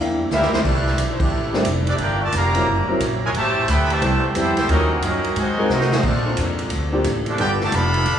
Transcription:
Already playing: E2 G3 A#3 D4 E4
0.00 C3 E3 A#3 F5
0.30 D2 G3 A#3 C4 E4 G4 E5, snare, hi-hat pedal
0.34 A#4
0.42 snare
0.52 E3 G3 A#3 C4 E4 G4 C5, muted upright bass stroke, snare
0.64 C2 D3 G3 A3 C4 D4 E4 G4 D5, kick, crash
0.87 snare
0.98 B1, kick, hi-hat pedal, ride
1.13 C5
1.20 G3 A3 D4 E4 G4 D5, kick, crash
1.31 A1
1.53 G3 C4 D4 E4 A4, snare
1.65 F1, kick, hi-hat pedal, ride
1.87 G3 A3 D4 E4 G4 D5, ride
1.98 G1 G3 A#3 D4 F4 G4 A#4 D5 G5, kick, ride
2.22 A3 F4 A#4 D5 A5
2.32 F1 D3 F3 A#3 D5, kick, hi-hat pedal, ride
2.36 G4 F5 A#5
2.55 F#3 C4 C#4 E4 A#4, ride
2.67 F#1 E3 A#3 C4 F#4, kick
2.88 F#3 C4 C#4 E4 A#4
3.00 A#1, kick, hi-hat pedal, ride
3.24 G#3 E4 A#4 C#5 G#5
3.34 A1 C3 E3 A3 C4 G4 C5 A5, kick, ride
3.38 E5
3.68 D2 C3 E3 B3 A4 E5 B5, kick, hi-hat pedal, ride
3.72 G5
3.90 C3 E3 A3 G4 C5 E5 A5, ride
4.01 C2 G3 B3 C4 E4 A4, kick, ride
4.23 muted upright bass stroke
4.35 F2 G3 B3 C4 E4 G4 A4 C5 G5, kick, hi-hat pedal, ride
4.57 C4 E4 G4 A4 C5 G5, muted upright bass stroke, snare, ride
4.68 D#2 D#3 F#3 A#3 C#4 D#4 F4 F#4 A#4 D#5, kick, ride
5.02 F#2 F#3 A#3 C#4 F#4 A#4 D#5, kick, hi-hat pedal, ride
5.06 D#4
5.24 ride
5.36 G#2 C3 D#3 G#3 F#4 C5 D#5 G#5, kick, ride
5.58 G#3 C4 D#4 F#4 A#4
5.69 C3 F#3 C4 D#4 F#4 A#4 D#5, snare, hi-hat pedal
5.81 snare
5.92 D#3 F#3 A#3 C4 D#4 F#4 C5, snare
6.03 A#2 C3 F3 A3 D4 A4 D5, kick, crash
6.07 C4 F4
6.25 A#3 C4 D4 F4 A4
6.37 F2, kick, hi-hat pedal, ride
6.59 ride
6.70 D2, kick, ride
6.92 A#3 C4 D4 F4 G4
7.04 A1, kick, hi-hat pedal, ride
7.26 F3 A3 C4 D4 F4 A4 D5, ride
7.38 G1 F3 G3 B3 D4 F4 G4 A4 B4 D5 G5, kick, ride
7.60 D3 F3 A3 B4, snare
7.64 F4 D5 A5
7.72 F1 D3 F3 B3 A4 D5 F5 B5, kick, hi-hat pedal, ride
7.94 ride
8.05 A1, kick, ride

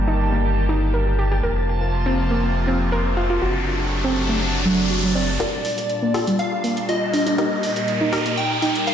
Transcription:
Already playing: G1 D#3 G3 A#3 G4 A5
0.08 D#4
0.32 A#3
0.69 D#4
0.94 A#4
1.19 G4
1.32 G4
1.43 F1 C3 F3 A#3 F4 A#4, riser
2.06 C4
2.31 A#3
2.67 C4
2.92 A#4
3.17 F4
3.30 F4
3.42 F#1 F#3 A3 D4 F#4
4.04 C4
4.29 A3
4.66 F#3
4.90 F#4
5.04 F#3
5.15 C4 D5
5.40 A#2 G3 D4 F4 G4 A#4, closed hi-hat, riser
5.65 open hi-hat
5.78 closed hi-hat
5.90 closed hi-hat
6.03 A#3
6.14 F4 G4 A4, open hi-hat
6.27 G3, closed hi-hat
6.39 F5, closed hi-hat
6.64 A#3, open hi-hat
6.77 closed hi-hat
6.89 F4 D#5, closed hi-hat
7.14 D4 D#5, open hi-hat
7.27 D4, closed hi-hat
7.38 D#4 G4 A#4, closed hi-hat
7.63 open hi-hat
7.76 closed hi-hat
7.88 closed hi-hat
8.01 D#4
8.13 D#4 G4 A#4, open hi-hat
8.26 A#3, closed hi-hat
8.37 G5, closed hi-hat
8.62 D#4, open hi-hat
8.75 closed hi-hat
8.87 A#4 F5, closed hi-hat

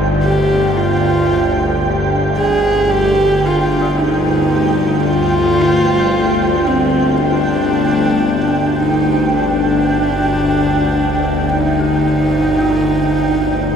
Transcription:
Already playing: G1 D2 G5
0.24 G4
0.77 F4
2.38 G#4
2.90 G4
3.46 F4
3.82 F4
4.00 D#4
5.04 F4
6.67 C4
7.18 D4
8.80 D#4
9.34 D4
11.49 D#4
11.79 G4
12.60 F4

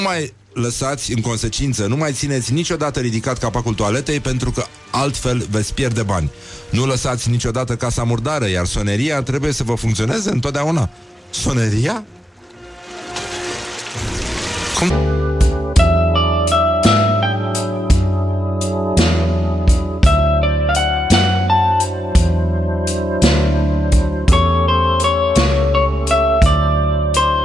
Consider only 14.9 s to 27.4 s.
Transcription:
Already playing: D2 A3 C#4 G4 B4
15.40 kick, closed hi-hat
15.75 E2 F#3 D4 E4 G#4 E5, kick, closed hi-hat
16.15 D5
16.47 closed hi-hat
16.52 E5
16.83 G#2 E5, snare, closed hi-hat
17.23 G5
17.55 closed hi-hat
17.90 F#2, kick, closed hi-hat
18.61 closed hi-hat
18.97 E2, snare, closed hi-hat
19.68 kick, closed hi-hat
20.03 D2 F#3 D4 E4 C5 E5, kick, closed hi-hat
20.43 D5
20.69 F5
20.75 F#5, closed hi-hat
21.10 F#2 F#5, snare, closed hi-hat
21.50 A5
21.80 closed hi-hat
22.15 E2, kick, closed hi-hat
22.87 closed hi-hat
23.22 D2, snare, closed hi-hat
23.92 kick, closed hi-hat
24.28 E2 A3 C#4 G4 A4, kick, closed hi-hat
24.33 C#5
24.68 C5
25.00 closed hi-hat
25.04 C#5
25.35 C#2, snare, closed hi-hat
25.75 C#5
26.07 closed hi-hat
26.11 E5
26.42 D2 F#3 D4 E4 C5, kick, closed hi-hat
26.46 D5
27.14 C5, closed hi-hat

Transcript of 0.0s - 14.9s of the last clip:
mai lăsați în consecință, nu mai țineți niciodată ridicat capacul toaletei pentru că altfel veți pierde bani. Nu lăsați niciodată casa murdară, iar soneria trebuie să vă funcționeze întotdeauna. Soneria? Cum